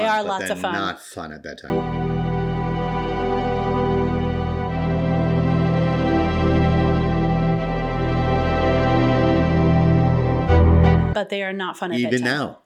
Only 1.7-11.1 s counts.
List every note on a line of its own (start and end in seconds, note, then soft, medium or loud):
1.81 4.66 E1 medium
1.81 4.67 E2 medium
1.81 4.67 E3 medium
1.81 4.67 G3 medium
1.81 4.66 B3 medium
1.81 4.67 B3 medium
1.81 4.66 G4 medium
1.81 4.67 G4 medium
1.81 4.67 F#5 medium
1.81 4.67 F#5 soft
1.81 4.67 B5 medium
4.69 7.56 E1 medium
4.69 7.56 E2 medium
4.69 7.42 E3 medium
4.69 7.42 G3 medium
4.69 7.40 C4 medium
4.69 7.56 C4 medium
4.69 7.40 E4 medium
4.69 7.56 G4 medium
4.69 7.56 E5 medium
4.69 7.57 G5 medium
4.69 7.57 C6 medium
7.57 10.45 E1 medium
7.57 10.45 E2 medium
7.57 10.45 E3 medium
7.57 10.45 G3 medium
7.57 10.43 C4 medium
7.57 10.45 C4 medium
7.57 10.44 E4 medium
7.57 10.44 G4 medium
7.57 10.45 E5 medium
7.57 10.44 G5 medium
7.57 10.44 C6 medium
10.47 11.12 E1 medium
10.47 11.13 E2 medium
10.47 10.74 E3 medium
10.47 10.74 G3 medium
10.47 10.74 B3 medium
10.47 10.57 B3 medium
10.47 10.56 G4 medium
10.47 10.74 G4 medium
10.47 11.13 G4 medium
10.47 10.56 F#5 medium
10.47 11.13 F#5 medium
10.47 11.13 B5 medium
10.84 10.93 B3 medium
10.84 10.93 G4 medium
10.84 10.92 F#5 medium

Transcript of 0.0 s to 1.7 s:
They are but lots of fun. Not fun at bedtime.